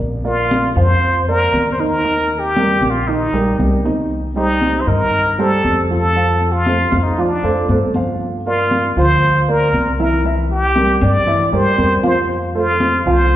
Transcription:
0.00 0.72 A#1 medium
0.24 0.67 A#3 medium
0.24 0.80 F4 medium
0.24 0.67 A#4 medium
0.24 0.67 D5 medium
0.24 high conga soft
0.51 high conga medium
0.76 1.49 F2 medium
0.76 1.18 F3 medium
0.76 1.19 F4 medium
0.76 1.28 C5 medium
0.76 1.19 F5 medium
0.76 high conga soft
1.03 high conga soft
1.28 1.70 A#3 medium
1.28 1.70 A#4 medium
1.28 1.70 D5 medium
1.28 high conga soft
1.53 2.75 D#2 medium
1.53 high conga medium
1.72 1.82 C5 medium
1.79 2.00 D#3 medium
1.79 2.00 D#4 medium
1.79 2.41 A#4 loud
1.79 2.00 D#5 medium
1.79 high conga soft
2.04 2.47 D#3 medium
2.04 2.47 D#4 medium
2.04 2.47 D#5 medium
2.04 high conga soft
2.31 high conga soft
2.39 2.92 G4 loud
2.56 2.98 G3 medium
2.56 2.99 G4 medium
2.56 2.99 A#4 medium
2.56 high conga medium
2.81 3.29 A#1 medium
2.81 high conga medium
2.91 3.09 F4 medium
3.08 3.29 D#3 medium
3.08 3.59 D#4 medium
3.08 3.29 D#4 medium
3.08 3.29 D#5 medium
3.08 high conga soft
3.32 3.56 A#1 medium
3.32 3.54 G3 medium
3.32 3.55 G4 medium
3.32 3.55 A#4 medium
3.32 high conga soft
3.58 4.80 C2 medium
3.58 3.80 G3 medium
3.58 3.80 G4 medium
3.58 3.80 A#4 medium
3.58 high conga medium
3.85 4.27 D#3 medium
3.85 4.27 D#4 medium
3.85 4.27 D#5 medium
3.85 high conga medium
4.11 high conga soft
4.36 4.78 G3 medium
4.36 4.82 D#4 medium
4.36 4.78 G4 medium
4.36 4.78 C5 medium
4.36 high conga soft
4.62 high conga medium
4.81 4.90 C5 medium
4.87 5.60 G2 medium
4.87 5.29 D#3 medium
4.87 5.29 D#4 medium
4.87 5.42 A#4 loud
4.87 5.29 D#5 medium
4.87 high conga soft
5.13 high conga soft
5.38 5.80 G3 medium
5.38 5.81 G4 medium
5.38 5.90 A4 medium
5.38 5.81 C5 medium
5.38 high conga soft
5.64 6.85 F2 medium
5.64 high conga medium
5.90 6.11 F3 medium
5.90 6.11 F4 medium
5.90 6.54 A4 medium
5.90 6.11 F5 medium
5.90 high conga soft
6.16 6.58 F3 medium
6.16 6.58 F4 medium
6.16 6.58 F5 medium
6.16 high conga soft
6.41 high conga soft
6.52 7.05 F4 medium
6.66 7.09 A3 medium
6.66 7.09 A4 medium
6.66 7.09 C5 medium
6.66 high conga medium
6.92 7.40 F2 medium
6.92 high conga medium
7.03 7.22 D#4 medium
7.18 7.39 F3 medium
7.18 7.70 D4 medium
7.18 7.39 F4 medium
7.18 7.39 F5 medium
7.18 high conga soft
7.43 7.67 F2 medium
7.43 7.65 A3 medium
7.43 7.65 A4 medium
7.43 7.65 C5 medium
7.43 high conga soft
7.69 8.90 G2 medium
7.69 7.90 A3 medium
7.69 7.90 A4 medium
7.69 7.90 C5 medium
7.69 high conga medium
7.94 8.37 F3 medium
7.94 8.37 F4 medium
7.94 8.37 F5 medium
7.94 high conga medium
8.21 high conga soft
8.46 8.88 A#3 medium
8.46 8.94 F4 medium
8.46 8.88 A#4 medium
8.46 8.89 D5 medium
8.46 high conga soft
8.71 high conga medium
8.96 9.69 D2 medium
8.96 9.39 F3 medium
8.96 9.39 F4 medium
8.96 9.52 C5 medium
8.96 9.39 F5 medium
8.96 high conga soft
9.23 high conga soft
9.48 9.90 A#3 medium
9.48 9.90 A#4 medium
9.48 10.00 A#4 medium
9.48 9.91 D5 medium
9.48 high conga soft
9.73 10.95 C2 medium
9.73 high conga medium
9.99 10.21 E3 medium
9.99 10.20 E4 medium
9.99 10.24 A#4 medium
9.99 10.21 E5 medium
9.99 high conga soft
10.25 10.67 E3 medium
10.25 10.67 E4 medium
10.25 10.67 E5 medium
10.25 high conga soft
10.50 11.05 G4 medium
10.50 high conga soft
10.76 11.18 G3 medium
10.76 11.18 G4 medium
10.76 11.18 A#4 medium
10.76 high conga medium
11.01 11.49 G2 medium
11.01 11.56 D5 medium
11.01 high conga medium
11.27 11.48 E3 medium
11.27 11.48 E4 medium
11.27 11.48 E5 medium
11.27 high conga soft
11.53 11.77 G2 medium
11.53 11.74 G3 medium
11.53 11.74 G4 medium
11.53 11.74 A#4 medium
11.53 12.05 C5 medium
11.53 high conga soft
11.78 13.00 F2 medium
11.78 11.99 G3 medium
11.78 11.99 G4 medium
11.78 12.00 A#4 medium
11.78 high conga medium
12.03 12.46 F3 medium
12.03 12.46 F4 medium
12.03 12.29 C5 medium
12.03 12.46 F5 medium
12.03 high conga medium
12.30 high conga soft
12.55 12.97 A3 medium
12.55 13.10 F4 loud
12.55 12.97 A4 medium
12.55 12.97 C5 medium
12.55 high conga soft
12.80 high conga medium
13.06 13.36 C2 medium
13.06 13.36 F3 medium
13.06 13.36 F4 medium
13.06 13.36 C5 medium
13.06 13.36 F5 medium
13.06 high conga soft
13.32 high conga soft

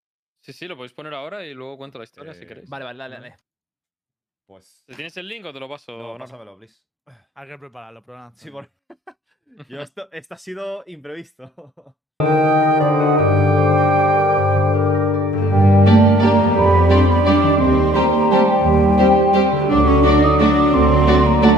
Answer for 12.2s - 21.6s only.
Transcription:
12.20 12.82 D#3 soft
12.20 12.82 A#4 soft
12.20 12.99 D#5 soft
12.20 12.80 D#6 soft
12.25 13.19 D#4 soft
12.25 12.79 G5 medium
12.43 12.82 G4 soft
12.62 12.82 A#4 soft
12.80 13.19 D3 soft
12.80 13.20 D3 soft
12.80 13.19 C5 soft
12.80 12.88 D5 medium
12.80 13.21 D#6 soft
12.98 13.20 F#4 soft
12.98 13.20 D#5 soft
12.98 13.17 F#5 soft
13.17 14.35 G2 soft
13.17 15.33 G3 medium
13.17 13.53 A#4 soft
13.17 15.10 G5 medium
13.17 15.24 D6 soft
13.37 14.54 D3 soft
13.57 14.16 G4 soft
13.57 14.19 C5 medium
13.79 14.93 A#4 soft
13.99 15.13 D5 soft
14.17 14.73 G4 soft
14.17 14.38 A#4 soft
14.36 15.32 G2 soft
14.36 14.75 C5 soft
14.55 15.53 D3 soft
14.74 15.32 G4 soft
14.74 15.16 A#4 soft
14.94 16.57 A#4 soft
15.14 15.45 D5 soft
15.33 16.48 G2 soft
15.33 15.41 G4 soft
15.33 15.41 A4 soft
15.37 16.50 A#3 soft
15.42 16.46 G4 soft
15.46 16.51 D5 soft
15.50 15.80 G2 medium
15.50 15.84 G3 medium
15.50 17.57 G3 medium
15.50 16.57 A#4 soft
15.50 17.56 D5 soft
15.50 15.84 G5 medium
15.85 16.22 A3 soft
15.85 15.99 A#3 soft
15.85 15.94 A#3 soft
15.85 15.98 D4 soft
15.85 15.94 G4 soft
15.85 15.94 D5 soft
15.85 16.23 A5 medium
16.20 16.30 A#3 soft
16.20 16.56 A#3 medium
16.20 16.35 A#3 soft
16.20 16.34 D4 soft
16.20 16.30 G4 soft
16.20 16.28 D5 soft
16.20 16.56 A#5 medium
16.38 17.53 F2 soft
16.43 17.46 G3 soft
16.47 17.51 G4 soft
16.52 16.90 B3 medium
16.52 17.60 G4 soft
16.52 17.60 D5 soft
16.56 16.85 F2 medium
16.56 16.91 B5 medium
16.90 16.98 G3 soft
16.90 17.04 G3 soft
16.90 17.09 C4 medium
16.90 17.04 D4 soft
16.90 16.98 G4 soft
16.90 16.98 D5 soft
16.90 17.09 C6 medium
17.09 17.27 B3 soft
17.09 17.29 B5 medium
17.25 17.35 G3 soft
17.25 17.40 G3 soft
17.25 17.59 D4 medium
17.25 17.40 D4 soft
17.25 17.35 G4 soft
17.25 17.33 D5 soft
17.25 17.59 D6 medium
17.43 19.62 D#3 soft
17.47 19.64 G3 soft
17.52 19.67 G4 soft
17.57 17.94 C4 medium
17.57 19.69 C5 soft
17.57 19.66 C5 soft
17.57 17.98 C6 medium
17.61 17.89 D#2 soft
17.61 19.66 G3 medium
17.61 19.71 G4 soft
17.94 18.08 G3 soft
17.94 18.04 G3 soft
17.94 18.31 A#3 medium
17.94 18.08 C4 soft
17.94 18.03 G4 soft
17.94 18.03 C5 soft
17.94 18.33 A#5 medium
18.31 18.40 G3 soft
18.31 18.44 G3 soft
18.31 18.48 A3 medium
18.31 18.44 C4 soft
18.31 18.40 G4 soft
18.31 18.40 C5 soft
18.31 18.51 A5 medium
18.48 19.52 G3 soft
18.48 19.46 G5 medium
18.64 18.92 D#2 medium
18.98 19.11 G3 soft
18.98 19.07 G3 soft
18.98 19.12 C4 soft
18.98 19.06 G4 soft
18.98 19.06 C5 soft
19.34 19.43 G3 soft
19.34 19.48 G3 soft
19.34 19.48 C4 soft
19.34 19.42 G4 soft
19.34 19.43 C5 soft
19.52 21.57 D3 soft
19.57 21.57 A3 soft
19.61 21.57 F#4 soft
19.65 19.85 D4 medium
19.65 21.57 D5 soft
19.70 19.99 D2 medium
19.70 21.57 F#3 soft
19.70 21.57 A4 medium
19.70 21.57 D5 medium
19.70 19.89 D6 medium
19.86 20.04 C#4 medium
19.86 20.05 C#6 medium
20.04 20.18 F#3 soft
20.04 20.13 A3 soft
20.04 20.22 D4 medium
20.04 20.18 D4 soft
20.04 20.13 F#4 soft
20.04 20.14 D5 soft
20.04 20.26 D6 medium
20.22 20.40 D#4 medium
20.22 20.41 D#6 medium
20.39 20.53 F#3 soft
20.39 20.48 A3 soft
20.39 20.72 D4 medium
20.39 20.52 D4 soft
20.39 20.49 F#4 soft
20.39 20.49 D5 soft
20.39 20.76 D6 medium
20.73 21.01 D2 medium
20.73 21.25 C4 medium
20.73 21.28 C6 medium
21.06 21.20 F#3 soft
21.06 21.14 A3 soft
21.06 21.20 D4 soft
21.06 21.15 F#4 soft
21.06 21.16 D5 soft
21.24 21.42 A#3 medium
21.24 21.46 A#5 medium
21.42 21.56 F#3 soft
21.42 21.50 A3 soft
21.42 21.57 A3 medium
21.42 21.56 D4 soft
21.42 21.50 F#4 medium
21.42 21.51 D5 soft
21.42 21.57 A5 medium

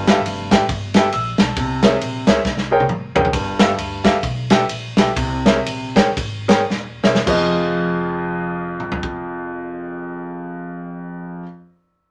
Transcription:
0.00 0.19 G1 loud
0.00 0.48 G2 medium
0.07 0.17 G4 medium
0.07 0.18 A4 medium
0.07 0.18 B4 medium
0.07 0.18 E5 medium
0.07 0.18 F5 medium
0.07 snare loud
0.07 ride medium
0.26 0.48 F1 loud
0.26 ride medium
0.51 0.67 A1 loud
0.51 0.61 G4 medium
0.51 0.61 A4 medium
0.51 0.62 B4 medium
0.51 0.62 E5 medium
0.51 0.62 G5 medium
0.51 kick medium
0.51 snare loud
0.51 ride medium
0.69 1.07 G1 loud
0.69 kick loud
0.69 ride medium
0.94 1.06 G4 medium
0.94 1.06 A4 medium
0.94 1.06 B4 medium
0.94 1.06 E5 medium
0.94 1.06 G5 loud
0.94 snare loud
0.94 ride medium
1.12 1.36 A#1 loud
1.12 1.39 E6 medium
1.12 ride medium
1.38 1.55 B1 medium
1.38 1.82 A5 medium
1.38 snare loud
1.38 ride medium
1.56 1.95 C2 loud
1.56 2.24 C3 medium
1.56 kick loud
1.56 ride medium
1.82 1.93 G#4 medium
1.82 1.93 A#4 medium
1.82 1.94 C5 medium
1.82 1.94 C#5 medium
1.82 1.94 E5 loud
1.82 snare loud
1.82 ride medium
2.01 2.24 A#1 loud
2.01 ride medium
2.27 2.43 C#2 medium
2.27 2.38 G#4 medium
2.27 2.38 A#4 medium
2.27 2.38 C5 medium
2.27 2.38 C#5 medium
2.27 2.38 E5 loud
2.27 snare loud
2.27 ride medium
2.45 2.83 C2 loud
2.45 kick loud
2.45 snare medium
2.58 snare medium
2.71 2.81 G#4 medium
2.71 2.82 A#4 medium
2.71 2.82 C5 medium
2.71 2.82 C#5 medium
2.71 2.82 G5 loud
2.80 high tom medium
2.89 3.12 F1 medium
2.89 mid tom medium
3.15 3.31 F#1 medium
3.15 3.25 G#4 medium
3.15 3.26 A#4 medium
3.15 3.26 C5 medium
3.15 3.26 C#5 medium
3.15 3.26 G5 medium
3.15 floor tom loud
3.25 floor tom medium
3.33 3.71 G1 loud
3.33 4.00 G2 medium
3.33 kick loud
3.33 ride medium
3.59 3.70 G4 medium
3.59 3.70 A4 medium
3.59 3.70 B4 medium
3.59 3.70 E5 medium
3.59 3.70 F5 medium
3.59 snare loud
3.59 ride medium
3.77 4.16 D2 medium
3.77 ride medium
4.04 4.14 G4 medium
4.04 4.15 A4 medium
4.04 4.15 B4 medium
4.04 4.15 E5 medium
4.04 4.15 F5 medium
4.04 kick medium
4.04 snare loud
4.04 ride medium
4.23 4.62 B1 loud
4.23 kick loud
4.23 ride medium
4.50 4.61 G4 medium
4.50 4.61 A4 medium
4.50 4.61 B4 medium
4.50 4.61 E5 medium
4.50 4.61 G5 loud
4.50 snare loud
4.50 ride medium
4.69 4.93 A#1 loud
4.69 ride medium
4.97 5.14 B1 medium
4.97 5.08 G4 medium
4.97 5.08 A4 medium
4.97 5.08 B4 medium
4.97 5.08 E5 medium
4.97 5.08 G5 medium
4.97 snare loud
4.97 ride medium
5.16 5.58 C2 loud
5.16 5.92 C3 medium
5.16 kick loud
5.16 ride medium
5.46 5.56 G#4 medium
5.46 5.56 A#4 medium
5.46 5.56 C5 medium
5.46 5.57 C#5 medium
5.46 5.57 E5 medium
5.46 snare loud
5.46 ride medium
5.66 6.09 A#1 medium
5.66 ride medium
5.96 6.07 G#4 medium
5.96 6.07 A#4 medium
5.96 6.07 C5 medium
5.96 6.07 C#5 medium
5.96 6.07 G5 medium
5.96 kick medium
5.96 snare loud
5.96 ride medium
6.17 6.62 G#1 medium
6.17 kick loud
6.17 ride medium
6.48 6.60 G#4 medium
6.48 6.60 A#4 medium
6.48 6.60 C5 medium
6.48 6.60 C#5 medium
6.48 6.61 G5 medium
6.48 snare loud
6.48 ride medium
6.70 6.98 D#1 medium
6.70 snare medium
7.03 7.23 E1 medium
7.03 7.16 G#4 medium
7.03 7.16 A#4 medium
7.03 7.16 C5 medium
7.03 7.16 C#5 medium
7.03 7.17 E5 medium
7.03 snare loud
7.15 snare loud
7.26 11.41 F1 loud
7.26 11.42 F2 medium
7.26 11.40 F4 medium
7.26 11.41 G#4 medium
7.26 11.43 C5 medium
7.26 11.44 D#5 loud
7.26 kick loud
7.26 crash medium
8.80 mid tom medium
8.92 floor tom medium
9.03 kick medium

